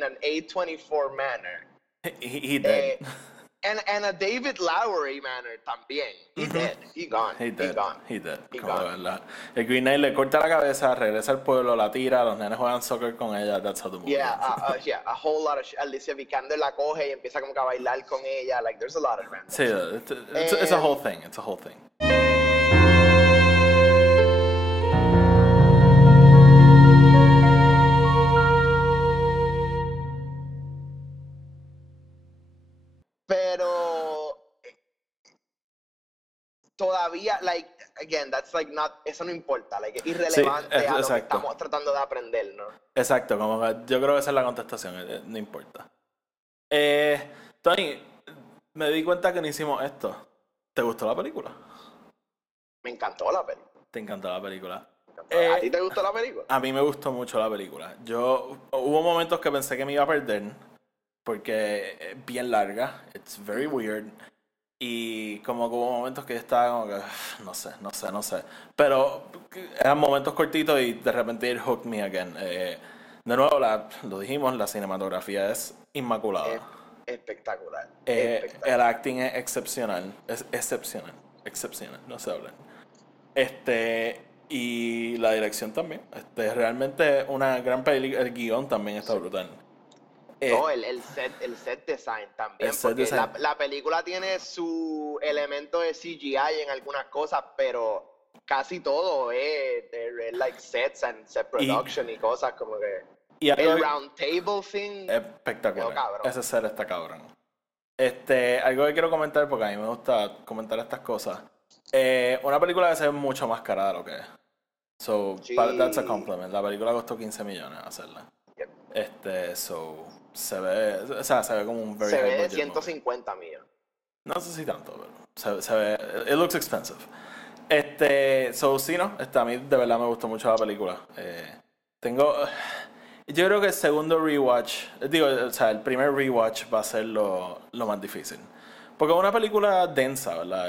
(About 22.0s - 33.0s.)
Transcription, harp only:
22.00 22.79 D#2 soft
22.00 24.81 C4 soft
22.00 22.73 F#4 soft
22.71 24.98 F2 soft
22.71 24.98 D#4 soft
22.76 24.98 F#4 soft
24.92 29.77 A#1 soft
25.12 29.97 F2 soft
25.35 30.20 A#2 soft
25.57 30.42 C#3 soft
25.81 30.55 F3 soft
26.06 30.55 A#3 soft
26.32 30.56 C#4 soft
26.59 30.56 F4 soft
26.84 30.55 A#4 soft
27.14 30.55 C#5 soft
27.43 30.55 F5 soft
27.73 30.56 A#5 soft
28.04 30.56 C#6 soft
28.36 30.56 F6 soft

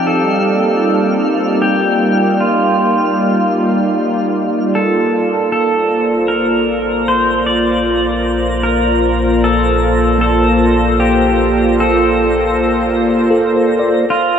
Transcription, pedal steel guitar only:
0.07 1.61 A4 medium
1.62 2.42 G4 medium
2.41 4.31 F4 medium
4.75 5.51 A4 medium
5.52 6.32 A4 medium
6.28 7.08 A#4 medium
7.08 7.46 C5 medium
7.46 8.67 D5 medium
8.63 9.18 A#4 medium
9.44 10.20 A4 medium
10.21 11.01 A4 medium
11.00 11.79 G4 medium
11.80 13.30 A4 medium
14.10 14.39 F4 medium

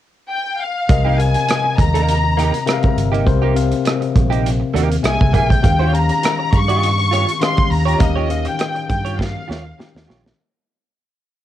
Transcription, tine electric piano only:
0.89 1.11 C3 medium
0.89 1.11 C4 medium
0.89 1.11 A#4 medium
0.89 1.11 D#5 medium
1.18 2.03 C3 medium
1.18 2.03 C4 soft
1.18 2.03 A#4 medium
1.18 2.03 F5 medium
2.66 3.10 C3 medium
2.66 3.09 C4 medium
2.66 3.10 A#4 medium
2.66 2.74 E5 medium
2.73 3.13 F5 medium
3.25 3.48 C3 medium
3.25 3.48 C4 medium
3.25 3.48 A#4 medium
3.25 3.48 C5 medium
3.55 4.40 C3 medium
3.55 4.40 C4 medium
3.55 4.40 A#4 medium
3.55 4.40 F5 medium
5.03 5.47 C3 medium
5.03 5.47 A#3 medium
5.03 5.47 G#4 medium
5.03 5.47 E5 medium
5.62 5.85 D#3 medium
5.62 5.85 C#4 medium
5.62 5.85 G4 medium
5.62 5.85 F5 medium
5.92 6.76 D#3 soft
5.92 6.77 C#4 soft
5.92 6.77 G4 soft
5.92 6.77 F5 medium
7.40 7.84 D#3 medium
7.40 7.84 C#4 medium
7.40 7.84 G4 medium
7.40 7.84 F5 medium
7.98 8.21 D#3 medium
7.98 8.21 C#4 medium
7.98 8.21 G4 medium
7.98 8.22 F5 medium
8.29 9.14 D#3 medium
8.29 9.14 C#4 medium
8.29 9.14 G4 soft
8.29 9.15 F5 medium
9.78 10.21 D#3 medium
9.78 10.21 C#4 medium
9.78 10.22 G4 medium
9.78 10.22 G5 medium

